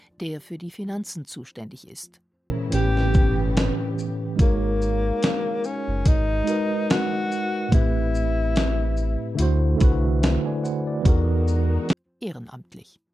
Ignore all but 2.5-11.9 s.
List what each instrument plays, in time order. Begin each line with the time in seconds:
Already playing: tine electric piano A#2 E3 C#4 G#4 A#4 C5 C#5, string section C#3 G#3 E4 A#4
2.69 sub bass A1, tine electric piano A2 E3 C#4, string section C#3 A3 B3 G4, closed hi-hat
2.75 tenor saxophone G4, tine electric piano G4 B4
2.97 snare
3.14 sub bass G1, kick, shaker
3.57 snare, closed hi-hat
3.99 shaker
4.36 sub bass G#1, tine electric piano G#3 D#4 F#4, kick, closed hi-hat
4.40 tenor saxophone A#3, tine electric piano G#4 A#4 C#5
4.82 shaker
5.23 snare, closed hi-hat
5.64 tenor saxophone C#4, shaker
5.88 sub bass F#1
6.06 sub bass G#1, tenor saxophone D#4, kick, closed hi-hat
6.44 tine electric piano G#3 D#4 F#4, closed hi-hat, shaker
6.48 tine electric piano A#4 B4 D#5
6.90 tenor saxophone F#4, snare, closed hi-hat
7.32 shaker
7.68 sub bass A1, tine electric piano A2 A3 C4, kick, closed hi-hat
7.74 tenor saxophone E4, tine electric piano G4 B4
8.15 shaker
8.56 snare, closed hi-hat
8.97 shaker
9.35 tine electric piano D3 A3 E4, closed hi-hat
9.39 sub bass D2, tine electric piano F#4 C5
9.77 tine electric piano D3 A3 E4, closed hi-hat, shaker
9.81 sub bass C2, tine electric piano F#4 B4, kick
10.22 tine electric piano B4 E5, snare, closed hi-hat
10.46 tine electric piano D5 G#5
10.64 tine electric piano C5 F#5, shaker
10.87 tine electric piano A4 D5
11.02 sub bass E2, tine electric piano E3 B3 D#4, string section G#3 D#4, kick
11.06 string section F#4 A#4, tine electric piano F#4 G#4 A#4, closed hi-hat
11.48 shaker
11.89 snare, closed hi-hat